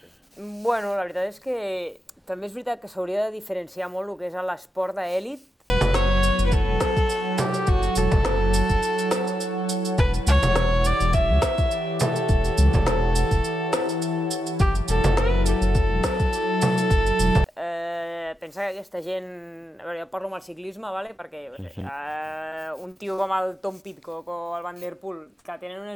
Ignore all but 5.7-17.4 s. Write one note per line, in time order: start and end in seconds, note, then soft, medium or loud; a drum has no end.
5.70 9.98 F#3 medium
5.70 6.45 B3 medium
5.70 5.96 B4 loud
5.70 17.44 C#5 medium
5.70 17.44 F#5 medium
5.76 17.44 E4 medium
5.81 6.31 F#1 medium
5.81 frame drum medium
5.81 cabasa soft
5.94 11.84 A4 medium
5.94 6.45 C#5 loud
5.94 snare medium
5.94 cabasa soft
6.23 cabasa medium
6.38 6.69 F#1 medium
6.38 cabasa soft
6.46 6.54 B4 medium
6.52 7.41 A4 loud
6.52 kick loud
6.52 cabasa soft
6.67 6.76 E1 medium
6.81 kick medium
6.81 snare medium
6.81 cabasa medium
6.97 kick loud
6.97 cabasa soft
7.09 cabasa soft
7.38 7.69 G4 medium
7.38 frame drum loud
7.38 cabasa medium
7.54 cabasa soft
7.67 7.88 F#1 medium
7.67 7.99 F#4 loud
7.67 kick loud
7.67 cabasa soft
7.83 cabasa soft
7.96 8.07 E1 medium
7.96 9.70 A4 medium
7.96 cabasa medium
8.11 8.62 F#1 medium
8.11 kick loud
8.11 frame drum medium
8.11 cabasa soft
8.25 snare medium
8.25 cabasa soft
8.54 cabasa medium
8.70 8.79 F#1 medium
8.70 kick medium
8.70 cabasa soft
8.83 cabasa soft
8.98 cabasa soft
9.11 snare medium
9.11 cabasa medium
9.27 cabasa soft
9.40 cabasa soft
9.69 cabasa medium
9.85 cabasa soft
9.98 10.19 E1 medium
9.98 14.60 E3 medium
9.98 10.11 B4 medium
9.98 kick loud
9.98 cabasa soft
10.14 cabasa soft
10.27 10.38 C#2 loud
10.27 10.87 C#5 loud
10.27 cabasa medium
10.37 14.59 G4 medium
10.42 10.92 E1 medium
10.42 frame drum medium
10.42 cabasa soft
10.56 snare medium
10.56 cabasa soft
10.85 11.16 D5 medium
10.85 cabasa medium
11.00 11.30 E1 medium
11.00 cabasa soft
11.13 12.03 E5 loud
11.13 kick medium
11.13 cabasa soft
11.29 11.38 C#2 medium
11.42 kick medium
11.42 snare medium
11.42 cabasa medium
11.58 kick loud
11.58 cabasa soft
11.71 cabasa soft
12.00 14.31 A4 medium
12.00 frame drum medium
12.00 cabasa medium
12.16 cabasa soft
12.29 12.49 E1 medium
12.29 kick loud
12.29 cabasa soft
12.44 cabasa soft
12.58 12.68 C#2 loud
12.58 cabasa medium
12.73 13.23 E1 medium
12.73 kick medium
12.73 frame drum medium
12.73 cabasa soft
12.87 snare medium
12.87 cabasa soft
13.16 cabasa medium
13.31 13.40 E1 medium
13.31 kick medium
13.31 cabasa soft
13.44 cabasa soft
13.73 snare medium
13.73 cabasa medium
13.89 cabasa soft
14.02 cabasa soft
14.31 cabasa medium
14.46 cabasa soft
14.59 14.80 F#1 medium
14.59 17.44 F#3 medium
14.59 14.73 G4 medium
14.59 kick loud
14.59 cabasa soft
14.75 cabasa soft
14.88 14.99 E1 loud
14.88 15.20 A4 medium
14.88 cabasa medium
15.04 15.54 F#1 medium
15.04 frame drum medium
15.04 cabasa soft
15.17 15.46 B4 medium
15.17 snare medium
15.17 cabasa soft
15.31 17.44 A4 medium
15.46 17.44 A4 medium
15.46 cabasa medium
15.61 15.92 F#1 medium
15.61 cabasa soft
15.75 kick medium
15.75 cabasa soft
15.90 16.00 E1 medium
16.04 kick medium
16.04 snare medium
16.04 cabasa medium
16.20 kick medium
16.20 cabasa soft
16.33 cabasa soft
16.62 frame drum medium
16.62 cabasa medium
16.78 cabasa soft
16.91 17.11 F#1 medium
16.91 kick loud
16.91 cabasa soft
17.06 cabasa soft
17.19 17.30 E1 loud
17.19 cabasa medium
17.35 17.44 F#1 medium
17.35 kick medium
17.35 frame drum medium
17.35 cabasa soft